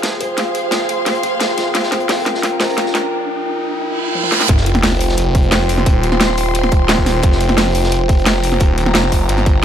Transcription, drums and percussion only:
0.03 snare medium
0.03 snare loud
0.03 closed hi-hat medium
0.21 closed hi-hat medium
0.37 snare medium
0.37 closed hi-hat medium
0.55 closed hi-hat medium
0.71 snare loud
0.71 snare medium
0.71 closed hi-hat medium
0.71 closed hi-hat loud
0.89 closed hi-hat medium
1.06 snare medium
1.06 closed hi-hat medium
1.15 closed hi-hat soft
1.23 closed hi-hat medium
1.40 snare loud
1.40 snare medium
1.40 closed hi-hat medium
1.58 snare soft
1.58 closed hi-hat medium
1.74 snare medium
1.74 closed hi-hat medium
1.83 snare soft
1.92 snare medium
1.92 closed hi-hat medium
2.00 closed hi-hat soft
2.08 snare medium
2.08 snare loud
2.08 closed hi-hat medium
2.08 open hi-hat medium
2.26 snare medium
2.26 closed hi-hat medium
2.35 snare soft
2.43 snare medium
2.43 closed hi-hat medium
2.60 snare loud
2.60 snare medium
2.60 closed hi-hat medium
2.60 open hi-hat medium
2.77 snare medium
2.77 closed hi-hat medium
2.86 snare soft
2.95 snare medium
2.95 closed hi-hat medium
4.15 high tom medium
4.23 high tom medium
4.32 snare medium
4.41 snare medium
4.49 kick loud
4.49 closed hi-hat medium
4.49 closed hi-hat loud
4.57 snare soft
4.66 closed hi-hat medium
4.75 snare medium
4.75 closed hi-hat soft
4.83 snare loud
4.83 closed hi-hat loud
4.83 open hi-hat medium
4.92 snare soft
5.00 closed hi-hat medium
5.00 open hi-hat medium
5.09 snare soft
5.18 closed hi-hat loud
5.18 closed hi-hat medium
5.35 kick loud
5.35 closed hi-hat medium
5.43 closed hi-hat soft
5.51 snare loud
5.51 closed hi-hat medium
5.51 closed hi-hat loud
5.69 closed hi-hat medium
5.69 open hi-hat medium
5.78 snare medium
5.86 kick loud
5.86 closed hi-hat medium
6.03 closed hi-hat medium
6.12 snare medium
6.21 snare loud
6.21 closed hi-hat loud
6.21 closed hi-hat medium
6.29 snare soft
6.37 closed hi-hat medium
6.37 open hi-hat medium
6.55 closed hi-hat medium
6.55 closed hi-hat loud
6.63 snare soft
6.63 closed hi-hat soft
6.71 kick loud
6.71 closed hi-hat medium
6.89 snare loud
6.89 closed hi-hat medium
6.98 kick medium
7.06 snare soft
7.06 snare medium
7.06 closed hi-hat medium
7.06 open hi-hat medium
7.23 kick loud
7.23 closed hi-hat medium
7.32 snare soft
7.41 closed hi-hat medium
7.49 snare medium
7.49 closed hi-hat soft
7.57 snare loud
7.57 closed hi-hat medium
7.57 open hi-hat medium
7.66 snare soft
7.74 closed hi-hat medium
7.74 open hi-hat medium
7.84 snare soft
7.92 closed hi-hat medium
8.09 kick loud
8.09 closed hi-hat medium
8.18 closed hi-hat soft
8.26 snare loud
8.26 closed hi-hat medium
8.44 closed hi-hat medium
8.44 open hi-hat medium
8.52 snare medium
8.60 kick loud
8.60 closed hi-hat medium
8.78 closed hi-hat medium
8.86 snare medium
8.94 snare loud
8.94 closed hi-hat loud
8.94 closed hi-hat medium
9.03 snare soft
9.12 kick medium
9.12 closed hi-hat medium
9.12 open hi-hat medium
9.29 closed hi-hat medium
9.37 snare soft
9.37 closed hi-hat soft
9.46 kick loud
9.46 closed hi-hat medium

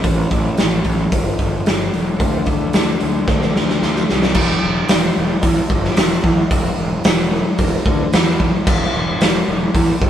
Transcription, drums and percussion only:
0.04 kick loud
0.04 open hi-hat medium
0.31 kick medium
0.31 open hi-hat soft
0.57 snare loud
0.57 open hi-hat medium
0.84 kick medium
0.84 open hi-hat soft
1.12 kick loud
1.12 open hi-hat medium
1.39 kick medium
1.39 open hi-hat soft
1.66 snare loud
1.66 open hi-hat medium
1.94 open hi-hat soft
2.20 kick loud
2.20 open hi-hat medium
2.46 kick medium
2.46 open hi-hat soft
2.73 snare loud
2.73 open hi-hat medium
3.00 open hi-hat soft
3.28 kick loud
3.28 snare medium
3.42 snare medium
3.56 snare medium
3.69 snare medium
3.82 snare medium
3.96 snare medium
4.09 snare medium
4.22 snare medium
4.35 kick medium
4.35 crash loud
4.88 snare loud
4.88 open hi-hat medium
5.42 kick loud
5.42 open hi-hat medium
5.70 kick medium
5.84 snare soft
5.97 snare loud
5.97 open hi-hat medium
6.24 kick medium
6.51 kick loud
6.51 open hi-hat medium
7.04 snare loud
7.04 open hi-hat medium
7.58 kick medium
7.58 open hi-hat medium
7.86 kick medium
8.13 snare loud
8.13 open hi-hat medium
8.40 kick medium
8.67 kick loud
8.67 crash medium
9.21 snare loud
9.21 open hi-hat medium
9.74 kick loud
9.74 open hi-hat medium
10.02 kick medium

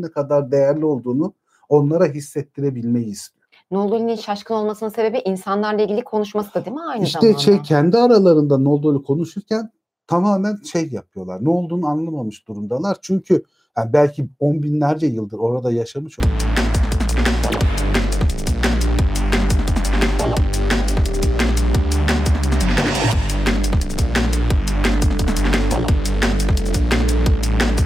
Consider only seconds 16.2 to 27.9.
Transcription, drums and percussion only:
16.23 kick loud
16.23 closed hi-hat medium
16.40 closed hi-hat medium
16.40 shaker medium
16.57 snare loud
16.57 closed hi-hat medium
16.66 snare soft
16.75 kick loud
16.75 closed hi-hat medium
16.75 shaker medium
16.83 snare soft
16.92 kick medium
16.92 closed hi-hat medium
16.92 shaker soft
17.00 snare medium
17.00 shaker soft
17.09 closed hi-hat medium
17.09 shaker medium
17.18 snare soft
17.26 snare loud
17.26 closed hi-hat medium
17.44 snare soft
17.44 closed hi-hat medium
17.44 shaker medium
17.61 kick loud
17.61 closed hi-hat medium
17.78 closed hi-hat medium
17.78 shaker medium
17.95 snare loud
17.95 closed hi-hat medium
18.04 snare soft
18.12 closed hi-hat medium
18.12 shaker medium
18.21 kick loud
18.21 snare soft
18.30 closed hi-hat medium
18.30 shaker soft
18.38 shaker soft
18.47 kick medium
18.47 closed hi-hat medium
18.47 shaker medium
18.64 snare loud
18.64 closed hi-hat medium
18.73 snare soft
18.81 closed hi-hat medium
18.81 shaker medium
18.99 kick loud
18.99 closed hi-hat medium
19.16 closed hi-hat medium
19.16 shaker medium
19.33 snare loud
19.33 closed hi-hat medium
19.42 snare soft
19.50 kick loud
19.50 closed hi-hat medium
19.50 shaker medium
19.59 snare soft
19.68 kick medium
19.68 closed hi-hat medium
19.68 shaker soft
19.76 snare medium
19.76 shaker soft
19.85 closed hi-hat medium
19.85 shaker medium
19.94 snare soft
20.02 snare loud
20.02 closed hi-hat medium
20.19 snare soft
20.19 closed hi-hat loud
20.19 shaker medium
20.37 kick loud
20.37 closed hi-hat medium
20.54 closed hi-hat loud
20.54 shaker medium
20.71 snare loud
20.71 closed hi-hat medium
20.80 snare soft
20.88 closed hi-hat loud
20.88 shaker medium
20.97 kick loud
20.97 snare soft
21.06 closed hi-hat medium
21.06 shaker soft
21.14 shaker soft
21.23 kick medium
21.23 closed hi-hat medium
21.23 shaker medium
21.40 snare loud
21.40 closed hi-hat medium
21.49 snare soft
21.57 closed hi-hat loud
21.57 shaker medium
21.75 kick loud
21.75 closed hi-hat medium
21.92 closed hi-hat loud
21.92 shaker medium
22.09 snare loud
22.09 closed hi-hat medium
22.18 snare soft
22.26 kick loud
22.26 closed hi-hat loud
22.26 shaker medium
22.35 snare soft
22.44 closed hi-hat medium
22.44 shaker soft
22.52 snare medium
22.52 shaker soft
22.61 closed hi-hat loud
22.61 high tom medium
22.61 shaker medium
22.69 snare soft
22.78 snare loud
22.78 closed hi-hat medium
22.78 mid tom medium
22.87 snare medium
22.95 snare soft
22.95 closed hi-hat loud
22.95 shaker medium
23.04 mid tom medium
23.12 kick loud
23.12 closed hi-hat medium
23.30 closed hi-hat loud
23.30 shaker medium
23.47 snare loud
23.47 closed hi-hat medium
23.56 snare soft
23.64 closed hi-hat loud
23.64 shaker medium
23.73 kick loud
23.73 snare soft
23.81 closed hi-hat medium
23.81 shaker soft
23.90 shaker soft
23.99 kick medium
23.99 closed hi-hat medium
23.99 shaker medium
24.16 snare loud
24.16 closed hi-hat medium
24.25 snare medium
24.33 closed hi-hat loud
24.33 shaker medium
24.50 kick loud
24.50 closed hi-hat medium
24.68 closed hi-hat loud
24.68 shaker medium
24.85 snare loud
24.85 closed hi-hat medium
24.93 snare soft
25.02 kick loud
25.02 closed hi-hat medium
25.02 shaker medium
25.11 snare soft
25.19 kick medium
25.19 closed hi-hat medium
25.19 shaker soft
25.28 snare medium
25.28 shaker soft
25.37 closed hi-hat medium
25.37 shaker medium
25.45 snare soft
25.54 snare loud
25.54 closed hi-hat medium
25.71 snare soft
25.71 closed hi-hat loud
25.71 shaker medium
25.88 kick loud
25.88 closed hi-hat medium
26.06 closed hi-hat medium
26.06 shaker medium
26.23 snare loud
26.23 closed hi-hat medium
26.31 snare soft
26.40 closed hi-hat medium
26.40 shaker medium
26.49 kick loud
26.49 snare soft
26.57 closed hi-hat medium
26.57 shaker soft
26.66 shaker soft
26.74 kick medium
26.74 closed hi-hat medium
26.74 shaker medium
26.92 snare loud
26.92 closed hi-hat medium
27.00 snare medium
27.09 closed hi-hat loud
27.09 shaker medium
27.26 kick loud
27.26 closed hi-hat medium
27.43 closed hi-hat medium
27.43 shaker medium
27.61 snare loud
27.61 closed hi-hat medium
27.69 snare soft
27.78 kick loud
27.78 closed hi-hat medium
27.78 shaker medium

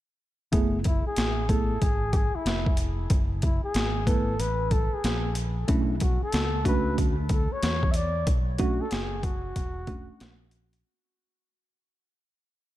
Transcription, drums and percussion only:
0.53 kick loud
0.53 closed hi-hat medium
0.84 kick medium
0.84 closed hi-hat medium
1.16 snare loud
1.16 closed hi-hat medium
1.49 kick medium
1.49 closed hi-hat medium
1.82 kick medium
1.82 closed hi-hat medium
2.13 kick loud
2.13 closed hi-hat medium
2.46 snare medium
2.46 closed hi-hat medium
2.66 kick medium
2.77 closed hi-hat medium
3.10 kick loud
3.10 closed hi-hat medium
3.42 kick medium
3.42 closed hi-hat medium
3.74 snare loud
3.74 closed hi-hat medium
4.07 kick medium
4.07 closed hi-hat medium
4.40 closed hi-hat medium
4.71 kick medium
4.71 closed hi-hat medium
5.04 snare medium
5.04 closed hi-hat medium
5.35 closed hi-hat medium
5.68 kick loud
5.68 closed hi-hat medium
6.00 kick medium
6.00 closed hi-hat medium
6.32 snare loud
6.32 closed hi-hat medium
6.65 kick medium
6.65 closed hi-hat medium
6.98 kick medium
6.98 closed hi-hat medium
7.29 kick medium
7.29 closed hi-hat medium
7.63 snare medium
7.63 closed hi-hat medium
7.83 kick medium
7.94 closed hi-hat medium
8.27 kick loud
8.27 closed hi-hat medium
8.58 kick medium
8.58 closed hi-hat medium
8.91 snare loud
8.91 closed hi-hat medium
9.23 kick medium
9.23 closed hi-hat medium
9.56 kick medium
9.56 closed hi-hat medium
9.87 kick loud
9.87 closed hi-hat medium
10.20 snare medium
10.20 closed hi-hat medium
10.51 closed hi-hat medium
10.73 closed hi-hat medium

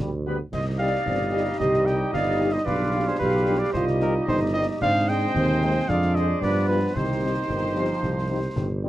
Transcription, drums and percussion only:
0.53 concert bass drum medium
0.53 snare medium
0.53 crash soft
1.06 concert bass drum medium
1.06 snare medium
1.60 concert bass drum medium
1.60 snare medium
1.74 snare medium
1.87 snare soft
2.14 concert bass drum medium
2.14 snare medium
2.67 concert bass drum medium
2.67 snare medium
3.20 concert bass drum medium
3.20 snare medium
3.74 concert bass drum medium
3.74 snare medium
3.87 snare medium
4.00 snare medium
4.28 concert bass drum medium
4.28 snare medium
4.81 concert bass drum medium
4.81 snare medium
4.81 crash soft
5.35 concert bass drum medium
5.35 snare medium
5.89 concert bass drum medium
5.89 snare medium
6.02 snare medium
6.16 snare soft
6.42 concert bass drum medium
6.42 snare medium
6.95 concert bass drum medium
6.95 snare medium
7.49 concert bass drum medium
7.49 snare medium
8.03 concert bass drum medium
8.03 snare medium
8.56 concert bass drum medium
8.56 snare medium

